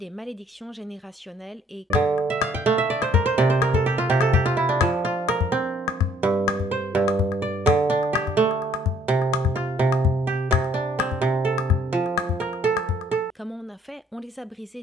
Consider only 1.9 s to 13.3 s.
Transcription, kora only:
X:1
M:12/8
L:1/16
Q:3/8=84
K:F
V:1 name="Kora"
d2 z e f g f e d c B c d c B A G F G A G F E D- | D z F2 B6 z6 c6 d2- | d2 D2 G6 z6 F6 G2- | G2 D2 C4 A6 z2 B6 A2 |]
V:2 name="Kora" clef=bass
D,4 z2 A,4 z2 C,4 z2 C,4 z2 | F,4 z2 C4 z2 G,,4 z2 G,,4 z2 | D,4 z2 A,4 z2 C,4 z2 C,4 z2 | C,4 z2 C,4 z2 F,4 z2 A4 z2 |]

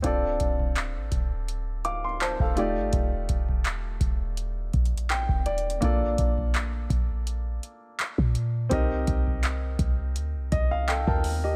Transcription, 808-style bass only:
X:1
M:4/4
L:1/16
Q:"Swing 16ths" 1/4=83
K:Bb
V:1 name="808-style bass" clef=bass
D,,,2 D,,,3 A,,, D,,,6- D,,, E,,,2 G,,, | E,,,2 E,,,4 E,,,4 B,,,3 E,,,3 | B,,,2 B,,,4 B,,,4 z3 B,,3 | C,,2 C,,4 C,,2 D,, C,, C,,3 E,,3 |]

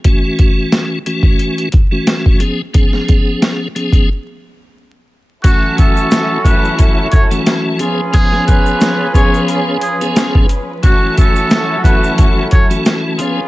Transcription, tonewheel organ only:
X:1
M:4/4
L:1/16
Q:"Swing 16ths" 1/4=89
K:F#m
V:1 name="Tonewheel organ"
[E,A,CF]6 [E,A,CF]4 z [E,A,CF]3 [^E,B,CG] z | [^E,B,CG]6 [E,B,CG]2 z8 | [E,A,CF]6 [E,A,CF]4 z [E,A,CF]3 [^E,B,CG] z | [^E,B,CG]6 [E,B,CG]4 z [E,B,CG]3 z2 |
[E,A,CF]6 [E,A,CF]4 z [E,A,CF]3 [^E,B,CG] z |]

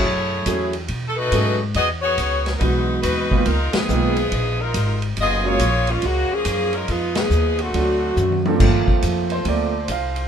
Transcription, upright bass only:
X:1
M:4/4
L:1/8
Q:"Swing" 1/4=140
K:Gb
V:1 name="Upright bass" clef=bass
G,,2 _F,,2 =B,,2 ^G,,2 | =E,,2 D,,2 =B,,,2 ^D,, z | D,, z C,,2 B,,,2 A,,,2 | G,,,2 B,,,2 D,, z G,,2 |
F,,2 E,,2 =D,,2 ^F,,2 | [K:Gm] G,, z F,,2 D,,2 C,,2 |]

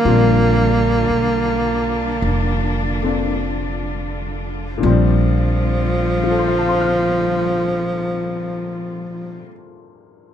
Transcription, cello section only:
X:1
M:4/4
L:1/8
Q:"Swing" 1/4=44
K:Bb
V:1 name="Cello section"
[D,G,DF]8 | [D,G,B,CF]8 |]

